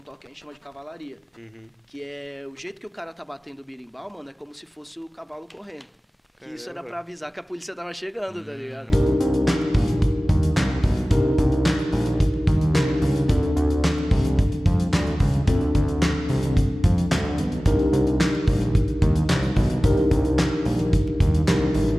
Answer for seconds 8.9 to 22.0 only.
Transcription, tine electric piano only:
X:1
M:4/4
L:1/8
Q:1/4=110
K:Cdor
V:1 name="Tine electric piano"
[DEGB]8 | [DEGB]6 [DEGB]2 | [CDFA]8 | [CDFA]8 |
[DEGB]8 | [DEGB]6 [DEGB]2 |]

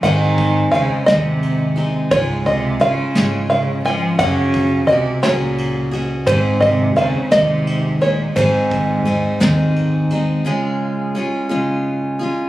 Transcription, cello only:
X:1
M:6/8
L:1/8
Q:3/8=58
K:Db
V:1 name="Cello" clef=bass
E,2 D, C,2 z | A,, C, D,2 D, F, | D,2 C, B,,2 z | A,, C, D, C,2 B,, |
A,,4 z2 | z6 |]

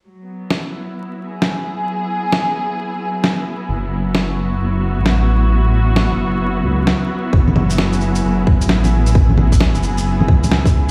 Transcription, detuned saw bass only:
X:1
M:4/4
L:1/16
Q:"Swing 16ths" 1/4=132
K:F#m
V:1 name="Detuned saw bass" clef=bass
z16 | z16 | F,,,8 F,,,3 A,,,4- A,,,- | A,,,4- A,,, F,,,4- F,,, C,,2 z4 |
F,,,8 F,,,3 A,,,4- A,,,- | A,,,4- A,,, F,,,4- F,,, C,,6 |]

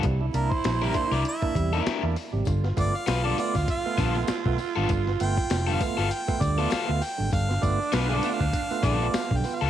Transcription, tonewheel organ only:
X:1
M:4/4
L:1/16
Q:"Swing 16ths" 1/4=99
K:Gmix
V:1 name="Tonewheel organ"
[C,G,] [DE] [_B,DE] z [DE] [C,G,] [B,DE] z2 [B,DE] [C,G,] [B,DE] z [B,DE] z [C,G,] | [G,,D,] [B,F] [A,B,F] z [B,F] [G,,D,] [A,B,F] z2 [A,B,F] [G,,D,] [A,B,F] z [A,B,F] z [G,,D,] | [G,,D,] [B,F] [A,B,F] z [B,F] [G,,D,] [A,B,F] z2 [A,B,F] [G,,D,] [A,B,F] z [A,B,F] z [G,,D,] | [G,,D,] [B,F] [A,B,F] z [B,F] [G,,D,] [A,B,F] z2 [A,B,F] [G,,D,] [A,B,F] [B,F] [G,,D,] [B,F] z |]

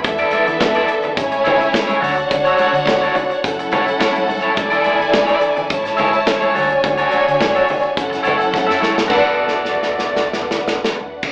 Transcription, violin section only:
X:1
M:4/4
L:1/8
Q:1/4=106
K:Bdor
V:1 name="Violin section"
[B,Ae]4 [Ecg]3 [Dcf]- | [Dcf]4 [CAf]4 | [Edg]4 [Eca]3 [Dcg]- | [Dcg]4 [CAf]4 |
[DBf]8 |]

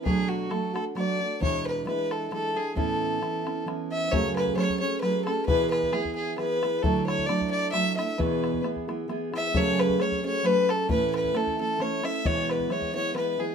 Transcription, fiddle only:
X:1
M:3/4
L:1/16
Q:"Swing" 1/4=133
K:Emix
V:1 name="Fiddle"
G2 F2 A2 A2 d4 | c2 B2 B2 A2 A2 G2 | A8 z2 e2 | c2 B2 c2 c2 B2 A2 |
B2 B2 G2 G2 B3- B/2 B/2 | A2 c2 d2 d2 e2 e2 | B4 z6 e2 | c2 B2 c2 c2 B2 A2 |
B2 B2 A2 A2 c2 e2 | c2 B2 c2 c2 B2 G2 |]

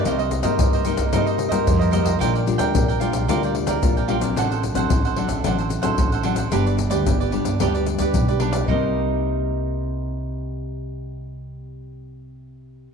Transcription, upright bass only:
X:1
M:4/4
L:1/16
Q:1/4=111
K:Cm
V:1 name="Upright bass" clef=bass
C,,3 G,, C,,3 C,, G,,3 G,, F,,4 | B,,,3 D,, B,,,3 B,,, D,,3 D,, B,,,4 | =A,,,3 A,,, A,,,3 A,,, A,,,3 A,,, A,,,4 | G,,,3 D,, G,,,3 G,,, D,,3 D,, =B,,,4 |
C,,16- | C,,16 |]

